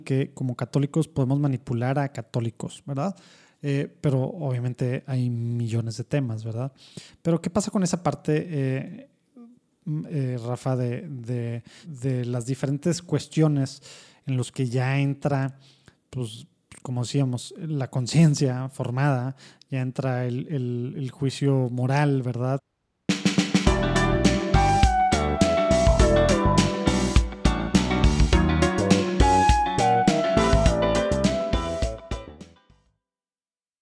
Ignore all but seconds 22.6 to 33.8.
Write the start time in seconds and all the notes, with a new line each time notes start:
23.09 snare
23.25 snare
23.38 snare
23.54 snare
23.66 E1 G3 E4 F#4 D5, muted clean electric guitar stroke, kick, closed hi-hat
23.83 G3 D4 F#4
23.95 G3 D4 E4 F#4 G4 D5, closed hi-hat
24.12 B1, muted clean electric guitar stroke
24.25 snare, closed hi-hat
24.42 muted clean electric guitar stroke
24.54 G1 G3 D4 F#4 G5, kick, open hi-hat
24.71 muted clean electric guitar stroke
24.83 F#5, kick, closed hi-hat
25.00 muted clean electric guitar stroke
25.12 D2 G3 D4 F#4 E5, closed hi-hat
25.29 muted clean electric guitar stroke
25.41 E2, muted clean electric guitar stroke, snare, closed hi-hat
25.57 G3 D4 F#4
25.70 B1 G3 D4 F#4, open hi-hat
25.87 D#1, muted clean electric guitar stroke, kick
25.99 E1 G3 E4 F#4 A4 D5, muted clean electric guitar stroke, kick, closed hi-hat
26.16 G3 D4 F#4
26.28 G3 D4 E4 F#4 G4 B4 D5, closed hi-hat
26.45 G1, muted clean electric guitar stroke
26.58 snare, closed hi-hat
26.74 muted clean electric guitar stroke
26.86 B1 G3 D4 F#4, open hi-hat
27.03 muted clean electric guitar stroke
27.16 kick, closed hi-hat
27.32 muted clean electric guitar stroke
27.45 A1 G3 D4 F#4, kick, closed hi-hat
27.61 muted clean electric guitar stroke
27.74 B1, muted clean electric guitar stroke, snare, closed hi-hat
27.91 G3 D4 F#4
28.04 D2, muted clean electric guitar stroke, kick, open hi-hat
28.20 muted clean electric guitar stroke, kick
28.32 D#2 F#3 D#4 F4 C#5, muted clean electric guitar stroke, kick, closed hi-hat
28.49 F#3 C#4 F4
28.62 F#3 C#4 D#4 F4 F#4 C#5, closed hi-hat
28.78 G2, muted clean electric guitar stroke, closed hi-hat
28.91 snare, closed hi-hat
29.08 muted clean electric guitar stroke
29.20 F#2 F#3 C#4 F4 G#5, kick, open hi-hat
29.37 muted clean electric guitar stroke
29.49 muted clean electric guitar stroke, kick, closed hi-hat
29.66 F#3 C#4 F4
29.78 A#2 F#3 C#4 F4 F#5, closed hi-hat
29.95 muted clean electric guitar stroke
30.07 D#3 E5, muted clean electric guitar stroke, snare, closed hi-hat
30.24 F#3 C#4 F4
30.36 A1 A3 C4 G4 A4 B4, open hi-hat
30.44 B4
30.53 G#1, muted clean electric guitar stroke, kick
30.66 A1 D5, muted clean electric guitar stroke, kick, closed hi-hat
30.82 C4 G4 B4
30.95 A3 C4 G4 B4 C5, closed hi-hat
31.11 C2, muted clean electric guitar stroke, closed hi-hat
31.24 E5, snare, closed hi-hat
31.40 muted clean electric guitar stroke
31.53 E2 C4 G4 B4, kick, open hi-hat
31.70 muted clean electric guitar stroke
31.82 A2, kick, closed hi-hat
31.98 muted clean electric guitar stroke
32.11 A2 C4 G4 B4, kick, closed hi-hat
32.27 D2, muted clean electric guitar stroke
32.40 E2, muted clean electric guitar stroke, snare, closed hi-hat
32.56 C4 G4 B4
32.69 G1 C4 G4 B4, kick, open hi-hat
32.85 G#1, muted clean electric guitar stroke, kick, closed hi-hat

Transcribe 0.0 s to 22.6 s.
que como católicos podemos manipular a católicos, ¿verdad? pero obviamente hay millones de temas, ¿verdad? Pero ¿qué pasa con esa parte? eh, Rafa, de, las diferentes cuestiones en los que ya entra, pues, como decíamos, la conciencia formada, ya entra el, juicio moral, ¿verdad?